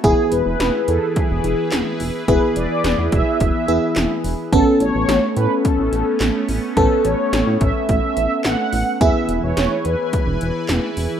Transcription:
<<
  \new Staff \with { instrumentName = "Analog polysynth" } { \time 4/4 \key e \mixolydian \tempo 4 = 107 gis'8 b'4 a'8 gis'4. r8 | b'8 d''4 e''8 e''4. r8 | a'8 cis''4 b'8 a'4. r8 | a'8 cis''4 e''8 e''4 fis''4 |
e''8. cis''8. b'2 r8 | }
  \new Staff \with { instrumentName = "Analog synth pad" } { \time 4/4 \key e \mixolydian <e e' gis' b'>1~ | <e e' gis' b'>1 | <a b cis'>1~ | <a b cis'>1 |
<e e' b' gis''>1 | }
  \new Staff \with { instrumentName = "FM electric piano" } { \time 4/4 \key e \mixolydian <b e' gis'>1 | <b e' gis'>2~ <b e' gis'>8 <b e' gis'>4. | <b cis' a'>1 | <b cis' a'>1 |
<b e' gis'>1 | }
  \new Staff \with { instrumentName = "Analog synth bass" } { \clef bass \time 4/4 \key e \mixolydian e,,16 r16 e,,16 e,,16 e,,16 r16 e,16 r8 e,,16 e,,16 r16 e,,16 r16 e,,16 r16 | e,,16 r16 e,,16 r16 e,,16 e,16 e,,16 r16 e,,16 r16 e,,16 r16 e,,16 r16 e,,16 r16 | a,,16 r16 a,,16 a,,16 a,,16 r16 a,16 r8 a,,16 a,,16 r16 a,,16 r16 a,,16 r16 | a,,16 r16 a,,16 r16 a,,16 a,16 a,,16 r16 a,,16 r16 a,,16 r16 a,,16 r16 a,,16 r16 |
e,,16 r16 e,,16 e,,16 e,,16 r16 e,16 r8 e,,16 e,,16 r16 e,,16 r16 e,,16 r16 | }
  \new DrumStaff \with { instrumentName = "Drums" } \drummode { \time 4/4 <hh bd>8 hh8 <hh sn>8 hh8 <hh bd>8 hh8 <hc hh sn>8 hho8 | <hh bd>8 hh8 <hh sn>8 <hh bd>8 <hh bd>8 hh8 <hc hh sn>8 hho8 | <hh bd>8 hh8 <hh sn>8 hh8 <hh bd>8 hh8 <hc hh sn>8 hho8 | <hh bd>8 hh8 <hh sn>8 <hh bd>8 <hh bd>8 hh8 <hc hh sn>8 hho8 |
<hh bd>8 hh8 <hh sn>8 hh8 <hh bd>8 hh8 <hc hh sn>8 hho8 | }
>>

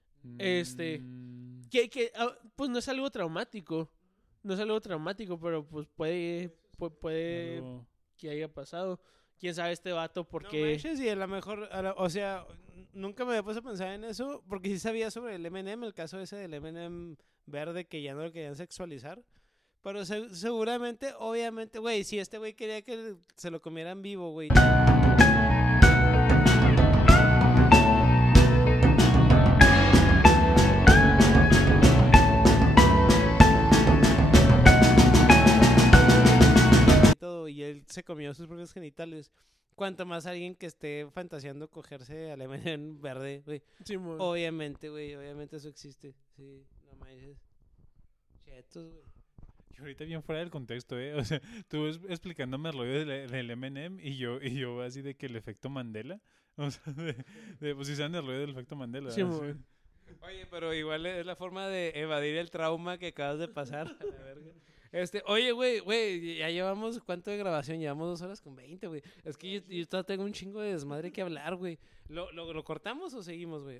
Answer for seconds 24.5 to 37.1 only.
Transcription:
<<
  \new Staff \with { instrumentName = "Electric slide guitar" } { \time 4/4 \key b \mixolydian \tempo 4 = 95 fis''4 gis''4 fis''4. r8 | fis''4 a''2 r4 | gis''4 a''4 gis''4. r8 | a''4 b''4 a''4. r8 |
fis''4 gis''4 fis''2 | }
  \new Staff \with { instrumentName = "Felt piano" } { \time 4/4 \key b \mixolydian dis''4 cis''4 b'8 a'4 dis''8 | dis''4 cis''4 b'8 a'4 dis''8 | cis''4 b'4 a'8 gis'4 cis''8 | cis''4 b'4 a'8 a'4 cis''8 |
dis''4 cis''4 b'8 a'4 dis''8 | }
  \new Staff \with { instrumentName = "String section" } { \time 4/4 \key b \mixolydian << { <dis a'>1~ | <dis a'>1 | <fis fis'>1 | <cis a'>1 |
<dis a'>1 | } \\ { b1~ | b1 | a1~ | a1 |
b1 | } >> }
  \new Staff \with { instrumentName = "Clean electric guitar" } { \time 4/4 \key b \mixolydian b,4 a8 dis'8 a8 dis'8 fis'8 a8 | b,4 a8 dis'8 a8 dis'8 fis'8 a8 | fis,4 a8 cis'8 a8 cis'8 gis'8 a8 | a,4 a8 cis'8 a8 cis'4 a8 |
b,4 a8 dis'8 a8 dis'8 fis'8 a8 | }
  \new Staff \with { instrumentName = "Fingered electric bass" } { \clef bass \time 4/4 \key b \mixolydian b,,4 a,8 b,,8 b,,4 b,,8 fis,,8 | b,,4 a,8 b,,8 b,,4 b,,8 eis,,8 | fis,,4 e,8 fis,,8 fis,,4 fis,,8 b,,8 | a,,4 fis,8 a,,8 a,,4 a,,8 e,,8 |
b,,4 a,8 b,,8 b,,4 b,,8 fis,,8 | }
  \new DrumStaff \with { instrumentName = "Drums" } \drummode { \time 4/4 <bd sn tomfh>8 <tomfh toml>16 tomfh16 <sn tomfh>4 <bd sn tomfh>8. tomfh16 sn16 tomfh16 tomfh16 toml16 | <bd sn tomfh>8 toml16 tomfh16 <sn tomfh>4 <bd sn tomfh>8. tomfh16 sn16 tomfh16 <tomfh toml>16 toml16 | <cymc bd sn tomfh>8 <sn tomfh toml>16 tomfh16 <sn tomfh>8 sn8 <bd sn tomfh>8 sn16 tomfh16 sn16 tomfh16 <sn tomfh>16 toml16 | <bd sn tomfh>8 <sn tomfh toml>16 tomfh16 <sn tomfh>8 sn8 <bd sn tomfh>8 sn16 tomfh16 sn16 tomfh16 <sn tomfh>16 toml16 |
<bd sn tomfh>16 sn16 <sn tomfh toml>16 <sn tomfh>16 <sn tomfh>16 sn16 sn16 sn16 <bd sn tomfh>16 sn16 sn16 <sn tomfh>16 sn16 <sn tomfh>16 <sn tomfh>16 <sn toml>16 | }
>>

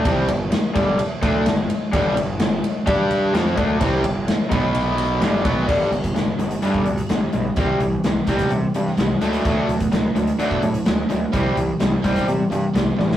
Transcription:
<<
  \new Staff \with { instrumentName = "Distorted electric guitar" } { \clef bass \time 4/4 \key g \major \tempo 4 = 128 <c g c'>8 <g, d>8 r8 <g, d g>8 r8 <d a d'>8 <g, d>8 r8 | <g, d g>8 <g, d>8 <g, d>8 r8 <g d' g'>4 <f c' f'>8 <d a d'>8 | <c g c'>8 <g, d>8 r8 <b, fis b>4. <g, d g>8 <b, fis b>8 | <g, d g>8 <g, d>8 <g, d>8 <g, d>8 <g, d g>8 <g, d>8 <g, d>8 <g, d>8 |
<c e g>8 <c e>8 <c e>8 <c e g>8 <c e>8 <c e>8 <c e>8 <d a d'>8 | <d a d'>8 <d a>8 <d a>8 <d a>8 <d a d'>8 <d a>8 <d a>8 <d a>8 | <c e g>8 <c e>8 <c e>8 <c e g>8 <c e>8 <c e>8 <c e>8 <c e>8 | }
  \new Staff \with { instrumentName = "Overdriven electric guitar" } { \clef bass \time 4/4 \key g \major <c g c'>8 <g, d>8 r8 <g, d g>8 r8 <d a d'>8 <g, d>8 r8 | <g, d g>8 <g, d>8 <g, d>8 r8 <g d' g'>4 <f c' f'>8 <d a d'>8 | <c g c'>8 <g, d>8 r8 <b, fis b>4. <g, d g>8 <b, fis b>8 | <g, d g>8 <g, d>8 <g, d>8 <g, d>8 <g, d g>8 <g, d>8 <g, d>8 <g, d>8 |
<c g c'>8 <c g>8 <c g>8 <c g c'>8 <c g>8 <c g>8 <c g>8 <d fis a>8 | <d fis a>8 <d fis>8 <d fis>8 <d fis>8 <d fis a>8 <d fis>8 <d fis>8 <d fis>8 | <c g c'>8 <c g>8 <c g>8 <c g c'>8 <c g>8 <c g>8 <c g>8 <c g>8 | }
  \new Staff \with { instrumentName = "Picked electric bass" } { \clef bass \time 4/4 \key g \major c,8 g,,8 r8 g,,8 r8 d,8 g,,8 r8 | g,,8 g,,8 g,,8 r8 g,4 f,8 d,8 | c,8 g,,8 r8 b,,4. g,,8 b,,8 | g,,8 g,,8 g,,8 g,,8 g,8 d,8 g,,8 b,,8 |
c,8 c,8 c,8 c,8 c8 g,8 c,8 d,8 | d,8 d,8 d,8 d,8 d8 a,8 d,8 d,8 | c,8 c,8 c,8 c,8 c8 g,8 c,8 a,,8 | }
  \new DrumStaff \with { instrumentName = "Drums" } \drummode { \time 4/4 <bd cymr>8 cymr8 <cymr sn>8 <bd cymr>8 cymr8 <bd cymr>8 <cymr sn>8 cymr8 | <bd cymr>8 cymr8 <cymr sn>8 cymr8 <bd cymr>8 cymr8 <cymr sn>8 <bd cymr>8 | <bd cymr>8 cymr8 <cymr sn>8 <bd cymr>8 cymr8 cymr8 <cymr sn>8 <bd cymr>8 | <cymc bd>8 hh16 <hh bd>16 <hh sn>8 hh16 hh16 hh16 bd16 hh16 hh16 <hh sn>8 hh8 |
<hh bd>8 hh8 <hh sn>8 <hh bd>16 <hh bd>16 hh8 hh16 sn16 <hh sn>8 hh16 hh16 | <hh bd>8 hh16 <hh bd>16 <hh sn>8 hh16 hh16 hh16 bd16 hh16 hh16 <hh sn>8 hh8 | <hh bd>8 hh8 <hh sn>8 <hh bd>16 <hh bd>16 hh8 hh8 <hh sn>8 sn16 sn16 | }
>>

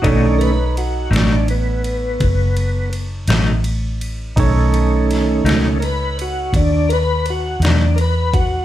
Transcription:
<<
  \new Staff \with { instrumentName = "Grand piano" } { \time 12/8 \key b \mixolydian \tempo 4. = 55 <dis' a' cis''>1. | <dis' a' cis''>1. | }
  \new Staff \with { instrumentName = "Tonewheel organ" } { \time 12/8 \key b \mixolydian <dis a cis' d'>8 <ais' b'>8 fis'8 d'8 b2 r2 | <dis a cis'>4. <dis a cis'>8 <ais' b'>8 fis'8 d'8 <ais' b'>8 fis'8 d'8 <ais' b'>8 fis'8 | }
  \new Staff \with { instrumentName = "Clean electric guitar" } { \clef bass \time 12/8 \key b \mixolydian <b, fis a dis'>8 r4 <b, fis a dis'>8 r2 r8 <b, fis a dis'>8 r4 | r4. <b, fis a dis'>8 r2 r8 <b, fis a dis'>8 r4 | }
  \new Staff \with { instrumentName = "Fingered electric bass" } { \clef bass \time 12/8 \key b \mixolydian b,,4. a,,4. fis,,4. a,,4. | b,,4. cis,4. dis,4. e,4. | }
  \new DrumStaff \with { instrumentName = "Drums" } \drummode { \time 12/8 <bd cymr>8 cymr8 cymr8 <cymr sn>8 cymr8 cymr8 <bd cymr>8 cymr8 cymr8 <cymr sn>8 cymr8 cymr8 | <bd cymr>8 cymr8 <cymr sn>8 <cymr sn>8 cymr8 cymr8 <bd cymr>8 cymr8 cymr8 <cymr sn>8 cymr8 <bd cymr>8 | }
>>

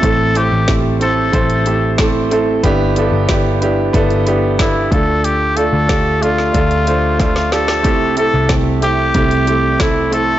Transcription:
<<
  \new Staff \with { instrumentName = "Trumpet" } { \time 4/4 \key c \major \tempo 4 = 92 a'8 g'8 r8 a'4. r4 | r2. e'8 a'8 | g'8 a'4 f'4. f'8 a'8~ | a'8 a'8 r8 g'4. e'8 a'8 | }
  \new Staff \with { instrumentName = "Upright piano" } { \time 4/4 \key c \major <a c' e' a'>8 <a c' e' c''>8 <a c' e' g'>8 <a c' e' c''>8 <a c' e' c''>8 <a c' e' g'>8 <a c' e' a'>8 <a c' e' a'>8 | <b d' e' g'>8 <b d' e' a'>8 <b d' e' g'>8 <b d' e' g'>8 <b d' e' a'>8 <b d' e' g'>8 <b d' e' a'>8 <a d' f' a'>8~ | <a d' f' a'>8 <a d' f' a'>8 <a d' f' g'>8 <a d' f' a'>8 <a d' f' a'>8 <a d' f' c''>8 <a d' f' a'>8 <a d' f' g'>8 | <a c' e' g'>8 <a c' e' a'>8 <a c' e' a'>8 <a c' e' g'>8 <a c' e' g'>8 <a c' e' g'>8 <a c' e' a'>8 <a c' e' a'>8 | }
  \new Staff \with { instrumentName = "Upright piano" } { \clef bass \time 4/4 \key c \major a,4. r2 r8 | g,4. r2 d8~ | d4 r2. | c4. r2 r8 | }
  \new Staff \with { instrumentName = "Picked electric bass" } { \clef bass \time 4/4 \key c \major a,,8. a,,4~ a,,16 a,,2 | g,,8. g,,4~ g,,16 g,,4. d,8~ | d,8. d,4~ d,16 d,2 | c,8. c,4~ c,16 c,2 | }
  \new DrumStaff \with { instrumentName = "Drums" } \drummode { \time 4/4 <hh bd>8 hh8 <hh bd sn>8 hh8 <hh bd>16 hh16 hh8 <hh bd sn>8 hh8 | <hh bd>8 hh8 <hh bd sn>8 hh8 <hh bd>16 hh16 hh8 <hh bd sn>8 <hh bd>8 | hh8 hh8 <hh bd sn>8 hh16 sn16 <hh bd>16 hh16 hh8 <hh bd sn>16 sn16 <hh sn>16 sn16 | <hh bd>8 hh8 <hh bd sn>8 hh8 <hh bd>16 hh16 hh8 <hh bd sn>8 hh8 | }
>>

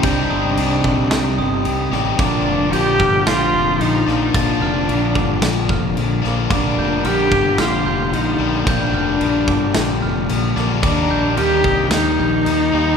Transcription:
<<
  \new Staff \with { instrumentName = "Glockenspiel" } { \time 4/4 \key g \minor \tempo 4 = 111 g'''8 ees'''4 c'''4 ees'''4 d'''8 | d'''8 a'''8 g'''8 f'''8 a'''8 a'''4 r8 | a'''8 f'''4 d'''4 f'''4 d'''8 | d'''8 g'''8 f'''8 d'''8 f'''8 g'''4 r8 |
g'''8 f'''4 d'''4 f'''4 d'''8 | d'''8 g'''8 f'''8 ees'''8 g'''8 g'''4 r8 | }
  \new Staff \with { instrumentName = "Cello" } { \time 4/4 \key g \minor d'2. r4 | d'4 g'4 f'4 ees'4 | d'2. r4 | d'4 g'4 f'4 ees'4 |
d'2. r4 | d'4 g'4 ees'2 | }
  \new Staff \with { instrumentName = "Clean electric guitar" } { \time 4/4 \key g \minor <c c' g'>8 c'4. g'8 c'8 g'8 d''8 | bes,8 f4 f'4 f4 f'8 | bes,8 f4 f'8 d'8 f8 d'8 f'8 | r1 |
r1 | r1 | }
  \new Staff \with { instrumentName = "Overdriven electric guitar" } { \clef bass \time 4/4 \key g \minor <c g c' ees' g'>2.~ <c g c' ees' g'>8 <c g c' ees' g'>8 | <bes, d f bes d'>2.~ <bes, d f bes d'>8 <bes, d f bes d'>8 | <bes, d f bes d'>2.~ <bes, d f bes d'>8 <bes, d f bes d'>8 | <bes, d g bes d'>2.~ <bes, d g bes d'>8 <bes, d g bes d'>8 |
<bes, d g bes d'>2.~ <bes, d g bes d'>8 <bes, d g bes d'>8 | <ees g bes ees'>2.~ <ees g bes ees'>8 <ees g bes ees'>8 | }
  \new Staff \with { instrumentName = "Fingered electric bass" } { \clef bass \time 4/4 \key g \minor c,8 g,,8 c,8 bes,,8 c,8 g,,8 c,8 a,,8 | bes,,8 f,,8 bes,,8 g,,8 bes,,8 f,,8 bes,,8 bes,,8 | bes,,8 f,,8 bes,,8 g,,8 bes,,8 f,,8 bes,,8 bes,,8 | bes,,8 f,,8 bes,,8 g,,8 bes,,8 f,,8 bes,,8 bes,,8 |
bes,,8 f,,8 bes,,8 g,,8 bes,,8 f,,8 bes,,8 bes,,8 | ees,8 bes,,8 ees,8 c,8 ees,8 bes,,8 ees,8 ees,8 | }
  \new DrumStaff \with { instrumentName = "Drums" } \drummode { \time 4/4 <cymc bd>4 cymc8 bd8 <cymc sn>4 cymc8 sn8 | <cymc bd>4 cymc8 bd8 <cymc sn>4 cymc8 sn8 | <cymc bd>4 cymc8 bd8 <cymc sn>8 bd8 cymc8 sn8 | <cymc bd>4 cymc8 bd8 <cymc sn>4 cymc4 |
<cymc bd>4 cymc8 bd8 <cymc sn>4 cymc8 sn8 | <cymc bd>4 cymc8 bd8 <cymc sn>4 cymc4 | }
>>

